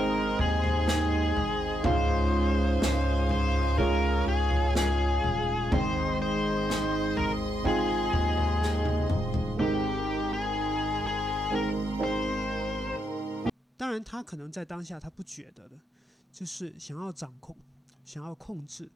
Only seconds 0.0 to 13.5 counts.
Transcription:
Already playing: sub bass G#1, steel-string acoustic guitar G#3 C4 D#4 G#4, felt piano G#3 C4 D#4 C5, string section G#4 D#5 C6, lead electric guitar A#4
0.39 sub bass D#2, lead electric guitar G#4, kick
0.64 floor tom
0.87 steel-string acoustic guitar G#3 C4 D#4 G#4, lead electric guitar G#4, snare
1.36 sub bass G#1, floor tom
1.83 sub bass C#2, felt piano G#2 G#3 C#4 F4 F5, steel-string acoustic guitar C#3 G#3 C#4 F4 G#4, lead electric guitar C5, string section F5 G#5, kick, floor tom
2.80 sub bass C#2, snare
3.29 lead electric guitar C5, floor tom
3.77 steel-string acoustic guitar G#3 C#4 F4 G#4, felt piano G#3 C#4 F4 C#5, lead electric guitar A#4, kick
4.25 sub bass C#2, lead electric guitar G#4
4.50 floor tom
4.74 steel-string acoustic guitar G#3 C#4 F4 G#4, lead electric guitar G#4, snare
5.23 sub bass D#1, floor tom
5.70 sub bass G#1, steel-string acoustic guitar G#2 D#3 G#3 C4 D#4 G#4, felt piano G#2 D#3 G#3 C4 D#4 C5, lead electric guitar C5, string section D#5 C6, kick, floor tom
6.22 lead electric guitar C5
6.70 snare
7.17 sub bass G#1, lead electric guitar A#4, floor tom
7.64 felt piano G#3 C4 D#4 F4, steel-string acoustic guitar G#3 C4 D#4 G#4, lead electric guitar G#4, kick
8.13 sub bass D#2, kick
8.37 floor tom
8.61 steel-string acoustic guitar G#3 C4 D#4 G#4, snare
8.85 high tom
9.10 sub bass D#1, mid tom
9.34 floor tom
9.58 sub bass G#1, felt piano G#2 D#3 G#3 C4 D#4 A#4, lead electric guitar G4, string section A#4 A#5 C6
10.33 lead electric guitar G#4
11.03 sub bass G#1, lead electric guitar G#4
11.51 felt piano G#3 C4 D#4 A#4
11.55 lead electric guitar A#4
11.99 felt piano G#3 C4 D#4 C5
12.04 lead electric guitar C5
13.44 sub bass D#1, felt piano A#2 F3 A#3 D#4 A#4, lead electric guitar G4, string section F5 D#6

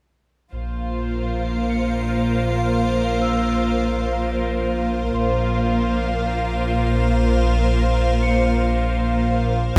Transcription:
0.53 sub bass A#1, double bass section A#1, cello section A#2, violin section F4 C5 F5, ambient pad A#4 C5 F5
1.69 celesta C#7
3.22 celesta E6
5.14 double bass section A#1, sub bass A#1, cello section A#2, violin section F4 C5 F5, ambient pad A#4 C5 F5, celesta C5 C6
8.22 celesta C#7

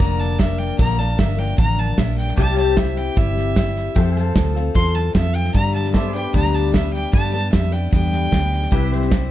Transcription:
Already playing: pedal steel guitar A#4 D5 F5
0.00 fingered electric bass F1, steel-string acoustic guitar A#2 D3 F3 A#3 D4 A#4, fiddle A#5, kick, snare
0.19 fiddle A5, snare
0.39 steel-string acoustic guitar F3 A#3 D4 A#4, fiddle E5, kick, snare, hi-hat pedal
0.58 fiddle G5, snare
0.78 fingered electric bass A#1, steel-string acoustic guitar A#2 D3 F3 A#3 D4 A#4, fiddle A#5, kick, snare
0.98 steel-string acoustic guitar F3 A#3 D4 A#4, fiddle A5, snare
1.17 fingered electric bass G1, steel-string acoustic guitar F3 A#3 D4 A#4, fiddle E5, kick, snare, hi-hat pedal
1.37 steel-string acoustic guitar F3 A#3 D4 A#4, fiddle G5, snare
1.58 fingered electric bass A1, steel-string acoustic guitar D3 F3 A#3 D4 A#4, fiddle A#5, kick, snare
1.78 fiddle A5, snare
1.97 fingered electric bass A#1, steel-string acoustic guitar F3 A#3 D4 A#4, fiddle E5, kick, snare, hi-hat pedal
2.18 fiddle G5, snare
2.28 snare
2.37 fingered electric bass C2, steel-string acoustic guitar C3 G3 C4 E4 G4, pedal steel guitar G4 D5 F5, fiddle A5, kick, snare
2.57 pedal steel guitar E5, fiddle A5, snare
2.64 pedal steel guitar C5
2.75 steel-string acoustic guitar G3 C4 E4 G4, fiddle E5, kick, snare, hi-hat pedal
2.95 steel-string acoustic guitar C4 E4 G4, fiddle G5, snare
3.15 fingered electric bass G1, steel-string acoustic guitar C3 G3 C4 E4 G4, fiddle E5, kick, snare
3.37 snare
3.55 steel-string acoustic guitar G3 C4 E4 G4, kick, snare, hi-hat pedal
3.76 snare
3.95 fingered electric bass F2, steel-string acoustic guitar F3 C4 F4 A4, pedal steel guitar G4 C5 E5, kick, snare
4.16 pedal steel guitar F5, snare
4.21 pedal steel guitar A4
4.34 fingered electric bass D2, steel-string acoustic guitar F3 C4 F4 A4, kick, snare, hi-hat pedal
4.54 steel-string acoustic guitar C4 F4 A4, snare
4.75 fingered electric bass E2, steel-string acoustic guitar C4 F4 A4, fiddle C6, kick, snare
4.95 fiddle A5, snare
5.13 fingered electric bass F2, steel-string acoustic guitar F3 C4 F4 A4, fiddle E5, kick, snare, hi-hat pedal
5.35 fiddle G5, snare
5.45 snare
5.54 steel-string acoustic guitar G2 D3 G3 B3 D4 B4, fingered electric bass G2, fiddle A#5, kick, snare
5.74 fiddle A5, snare
5.85 snare
5.93 steel-string acoustic guitar G3 B3 D4 B4, pedal steel guitar A4 C5 D5, fiddle E5, kick, snare, hi-hat pedal
6.13 steel-string acoustic guitar G3 B3 D4 B4, pedal steel guitar B4, fiddle G5, snare
6.19 pedal steel guitar G4
6.33 fingered electric bass D2, steel-string acoustic guitar G2 D3 G3 B3 D4 B4, fiddle A#5, kick, snare
6.44 snare
6.54 fiddle A5, snare
6.73 steel-string acoustic guitar G3 B3 D4 B4, fiddle E5, kick, snare, hi-hat pedal
6.93 fiddle G5, snare
7.13 steel-string acoustic guitar G2 D3 G3 B3 D4 B4, fingered electric bass G2, fiddle A5, kick, snare
7.32 steel-string acoustic guitar G3 B3 D4 B4, fiddle A5, snare
7.52 fingered electric bass F2, steel-string acoustic guitar G3 B3 D4 B4, fiddle E5, kick, snare, hi-hat pedal
7.71 steel-string acoustic guitar G3 B3 D4 B4, fiddle G5, snare
7.92 fingered electric bass E2, steel-string acoustic guitar G2 D3 G3 B3 D4 B4, fiddle G5, kick, snare
8.13 snare
8.31 fingered electric bass D2, steel-string acoustic guitar G3 B3 D4 B4, kick, snare, hi-hat pedal
8.52 snare
8.62 snare
8.71 fingered electric bass C2, steel-string acoustic guitar C3 G3 C4 E4 C5, pedal steel guitar G4 B4 E5, kick, snare
8.92 pedal steel guitar C5, snare
9.02 snare
9.10 steel-string acoustic guitar G3 C4 E4 C5, kick, snare, hi-hat pedal

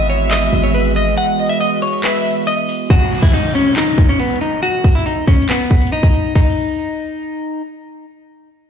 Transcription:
Already playing: 808-style bass G#1, ambient pad E3 G#3 B3 F#4, violin section E5
0.10 clean electric guitar C#5, closed hi-hat
0.31 clean electric guitar D#5, clap, closed hi-hat
0.53 808-style bass G#1
0.64 clean electric guitar C#5
0.74 clean electric guitar B4, closed hi-hat
0.80 closed hi-hat
0.85 closed hi-hat
0.90 closed hi-hat
0.96 clean electric guitar D#5, closed hi-hat
1.17 clean electric guitar F#5, closed hi-hat
1.39 violin section D#5, closed hi-hat
1.46 clean electric guitar E5, closed hi-hat
1.53 closed hi-hat
1.60 clean electric guitar D#5, closed hi-hat
1.82 clean electric guitar C#5, closed hi-hat
1.88 closed hi-hat
1.93 closed hi-hat
1.98 closed hi-hat
2.04 clean electric guitar B4, violin section E5, clap, closed hi-hat
2.11 closed hi-hat
2.18 closed hi-hat
2.25 closed hi-hat
2.31 closed hi-hat
2.36 closed hi-hat
2.42 closed hi-hat
2.47 clean electric guitar D#5, closed hi-hat
2.69 open hi-hat
2.90 clean electric guitar F#4, kick, closed hi-hat, downlifter
3.12 closed hi-hat
3.19 clean electric guitar E4, kick, closed hi-hat
3.26 closed hi-hat
3.33 clean electric guitar D#4, closed hi-hat
3.55 clean electric guitar C#4, closed hi-hat
3.76 clean electric guitar D#4, clap, closed hi-hat
3.98 kick
4.09 clean electric guitar C#4
4.19 clean electric guitar B3, closed hi-hat
4.25 closed hi-hat
4.30 closed hi-hat
4.36 closed hi-hat
4.41 clean electric guitar D#4, closed hi-hat
4.63 clean electric guitar F#4, closed hi-hat
4.84 kick, closed hi-hat
4.92 clean electric guitar E4, closed hi-hat
4.99 closed hi-hat
5.06 clean electric guitar D#4, closed hi-hat
5.27 clean electric guitar C#4, kick, closed hi-hat
5.35 closed hi-hat
5.42 closed hi-hat
5.49 clean electric guitar B3, clap, closed hi-hat
5.56 closed hi-hat
5.64 closed hi-hat
5.71 kick, closed hi-hat
5.76 closed hi-hat
5.82 closed hi-hat
5.87 closed hi-hat
5.92 clean electric guitar D#4, closed hi-hat
6.03 kick, closed hi-hat
6.14 closed hi-hat
6.35 clean electric guitar D#4, kick, crash

